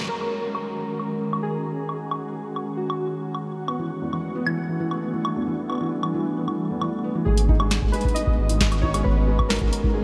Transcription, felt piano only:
3.68 B3
3.79 E3
4.02 E2
4.13 E3
4.35 B3
4.46 E3
4.69 E3
4.80 E3
5.02 B3
5.14 E3
5.36 E2
5.47 E3
5.70 B3
5.81 E3
6.03 E3
6.14 E3
6.37 B3
6.48 E3
6.70 E2
6.82 E3
7.04 B3
7.15 E3
7.26 G#3
7.49 D#4
7.60 G#3
7.82 G#3
7.94 G#3
8.16 D#4
8.27 G#3
8.49 G#2
8.61 G#3
8.83 D#4
8.94 G#3
9.17 G#3
9.28 G#3
9.50 D#4
9.61 G#3
9.84 G#2
9.95 G#3

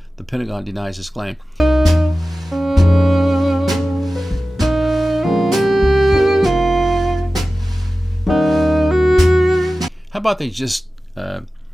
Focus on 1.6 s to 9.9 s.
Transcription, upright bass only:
Already playing: C2
1.85 E2
2.77 F2
4.31 B1
4.60 A#1
5.82 C#2
6.12 F2
6.43 F1
8.27 D#2
9.18 E2

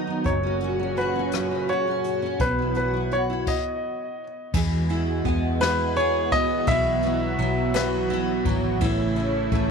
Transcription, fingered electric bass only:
Already playing: D#2
0.26 F#1
2.40 B1
4.54 E2
5.25 E2
6.32 A1
6.67 B1
7.38 B1
8.46 G#1
8.81 A1
9.52 A1

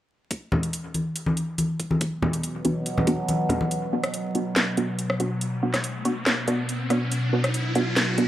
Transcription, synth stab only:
2.22 B3 D4 F#4
2.65 B3 D4 F#4
3.07 B3 D4 F#4
3.50 B3 D4 F#4
3.93 B3 D4 F#4
4.35 B3 D4 F#4
4.78 B3 D4 F#4
5.20 B3 D4 F#4
5.63 B3 D4 F#4
6.05 B3 D4 F#4
6.48 B3 D4 F#4
6.90 B3 D4 F#4
7.33 B3 D4 F#4
7.75 B3 D4 F#4
8.18 B3 D4 F#4

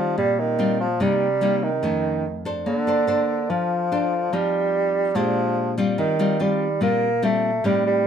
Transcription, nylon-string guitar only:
Already playing: D#3 G3 C4 F4
0.18 A#2
0.59 G3 C4 F4
1.00 C3 G3 A#3 D#4
1.41 G3 A#3 D#4
1.83 F2 D#3 A3 C#4
2.45 D4 A4 C5
2.66 A#3
2.87 D4 A4 C5
3.07 D4 A4 C5
3.50 F3
3.92 D4 A4 C5
4.33 F3 C4 D#4
5.15 A#2 G#3 D4 G4
5.78 G3 C4 F4
5.98 D#3
6.19 G3 C4 F4
6.40 G3 C4 F4
6.81 A#2 G3 C4 F4
7.22 G3 C4 F4
7.64 A2 G3 C4 D#4

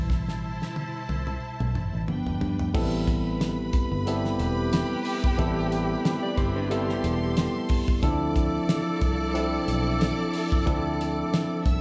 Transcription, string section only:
Already playing: E4 C5 A5
2.08 D4 B4 G5
2.75 B4 B5
6.70 A4 C6
8.02 D5 D6
11.66 E5 E6

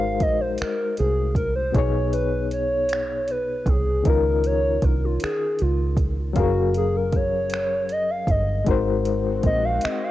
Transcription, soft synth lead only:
Already playing: F5
0.22 D#5
0.41 C5
0.61 A#4
0.99 G#4
1.36 A#4
1.56 C5
1.75 C#5
2.14 B4
2.53 C#5
3.31 B4
3.69 G#4
4.07 A#4
4.46 C#5
4.84 A#4
5.05 F4
5.23 G#4
5.61 F4
6.39 F#4
6.77 G#4
6.96 A#4
7.16 C#5
7.92 D#5
8.10 F5
8.31 D#5
9.46 D#5
9.65 F5
9.84 D#5
10.04 F5

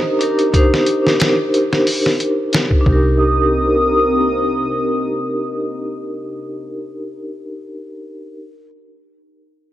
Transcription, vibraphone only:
Already playing: D4 D#4 G4 C5
0.19 D4 D#4 G4
0.23 A#4
0.52 D4 D#4 G4 C5
1.02 D4 D#4
1.07 G4 A#4
2.81 D4 D#4
2.89 G4
2.93 A#4

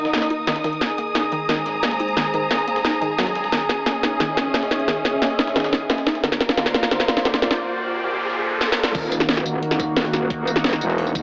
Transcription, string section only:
Already playing: D#4 A#4 D#6
0.81 G#4
1.15 A#5
3.52 C#4
6.24 A#4
6.46 F5
6.60 C6

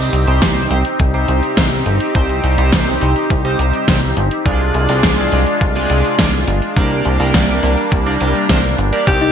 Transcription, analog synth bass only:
0.13 C2
0.27 C2
0.42 C2
0.71 C2
1.00 C2
1.29 C2
1.57 C2
1.86 G1
2.15 C2
2.44 C2
2.58 C2
2.73 C2
3.02 C2
3.30 C2
3.59 C2
3.88 C2
4.17 G1
4.46 C2
4.75 C2
4.89 C2
5.03 C2
5.32 C2
5.61 C2
5.90 C2
6.19 C2
6.48 G1
6.76 C2
7.06 C2
7.20 C2
7.34 C2
7.63 C2
7.92 C2
8.21 C2
8.49 C2
8.79 G1
9.07 C2

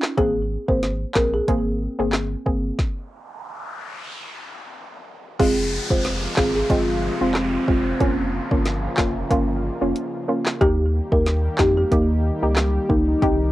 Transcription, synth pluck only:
Already playing: C#4 D#4 F4
0.17 A#3 C4 G#4
0.68 A#3 C4 G#4
1.15 A#3 C4 G#4
1.48 A#3 C4 G#4
1.99 A#3 C4 G#4
2.46 A#3 C4 G#4
5.39 G#3 C4 F4
5.90 G#3 C4 F4
6.37 G#3 C4 F4
6.70 G#3 C4 F4
7.21 G#3 C4 F4
7.67 G#3 C4 F4
8.00 A#3 C#4 F4
8.51 A#3 C#4 F4
8.98 A#3 C#4 F4
9.30 A#3 C#4 F4
9.81 A#3 C#4 F4
10.28 A#3 C#4 F4
10.61 A#3 D#4 G4
11.12 A#3 D#4 G4
11.59 A#3 D#4 G4
11.91 A#3 D#4 G4
12.42 A#3 D#4 G4
12.89 A#3 D#4 G4
13.22 C4 D#4 G4

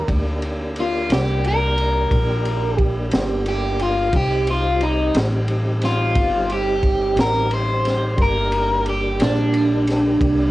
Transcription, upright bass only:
0.08 D2
1.10 C2
2.11 A#1
3.13 G1
4.13 C2
5.15 A1
6.16 G1
7.16 A1
8.18 G1
9.20 A#1
10.21 C2

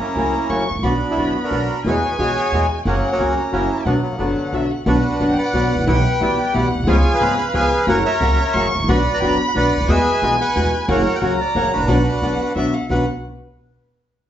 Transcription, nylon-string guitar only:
0.16 C#3 F#3 A#3 C#4 F#4
0.49 C#3 F#3 A#3 C#4 F#4
0.83 B2 F#3 B3 D4 F#4
1.17 B2 F#3 B3 D4 F#4
1.51 B2 F#3 B3 D4 F#4
1.85 B2 E3 G#3 B3 F#4
2.19 B2 E3 G#3 B3 F#4
2.52 B2 E3 G#3 B3 F#4
2.86 C#3 F#3 A#3 C#4 F#4
3.19 C#3 F#3 A#3 C#4 F#4
3.52 C#3 F#3 A#3 C#4 F#4
3.86 B2 F#3 B3 D4 F#4
4.19 B2 F#3 B3 D4 F#4
4.53 B2 F#3 B3 D4 F#4
4.86 B2 F#3 B3 D4 F#4
5.20 B2 F#3 B3 D4 F#4
5.53 B2 F#3 B3 D4 F#4
5.87 B2 E3 G3 B3 E4
6.20 B2 E3 G3 B3 E4
6.54 B2 E3 G3 B3 E4
6.87 C#3 F3 G#3 B3 G#4
7.20 C#3 F3 G#3 B3 G#4
7.53 C#3 F3 G#3 B3 G#4
7.87 C#3 F#3 A#3 C#4 F#4
8.21 C#3 F#3 A#3 C#4 F#4
8.54 C#3 F#3 A#3 C#4 F#4
8.88 B2 F#3 B3 D4 F#4
9.22 B2 F#3 B3 D4 F#4
9.55 B2 F#3 B3 D4 F#4
9.88 B2 E3 G#3 B3 F#4
10.22 B2 E3 G#3 B3 F#4
10.55 B2 E3 G#3 B3 F#4
10.88 C#3 F#3 A#3 C#4 F#4
11.21 C#3 F#3 A#3 C#4 F#4
11.55 C#3 F#3 A#3 C#4 F#4
11.88 B2 F#3 B3 D4 F#4
12.22 B2 F#3 B3 D4 F#4
12.56 B2 F#3 B3 D4 F#4
12.89 B2 F#3 B3 D4 F#4

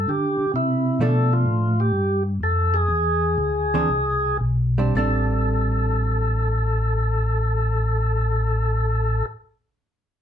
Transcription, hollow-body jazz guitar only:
1.00 F3 A3 D4
3.74 E3 C4 D4 G#4
4.78 G3 C4 D4
4.95 G3 C4 D4

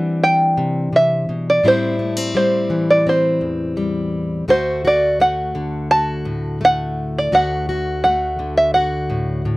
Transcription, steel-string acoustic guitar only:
Already playing: E3 G3 C4 D4
0.57 C3
0.93 C3
1.29 B2
1.63 A2 G3 C4 E4
1.99 A3
2.17 C4
2.35 G3
2.70 E3
3.07 C4
3.41 E2
3.77 G3
4.48 D2 A3 F#4
4.85 F#4
5.20 A3
5.55 D3
5.91 F#4
6.25 A2
6.61 A3
7.32 D2 A3 F#4
7.69 F#4
8.05 A3
8.39 D3
8.75 F#4
9.10 A2
9.45 A2

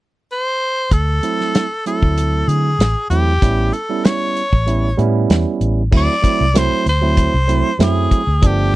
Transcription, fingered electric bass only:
0.91 D2
2.02 D2
2.48 D3
2.79 A1
3.10 E2
3.42 A1
4.53 A1
4.98 A2
5.30 E2
5.61 A1
5.92 D2
6.24 muted fingered electric bass stroke
6.41 C2
6.86 D2
7.34 C2
7.79 F#2
8.27 D2
8.43 G1

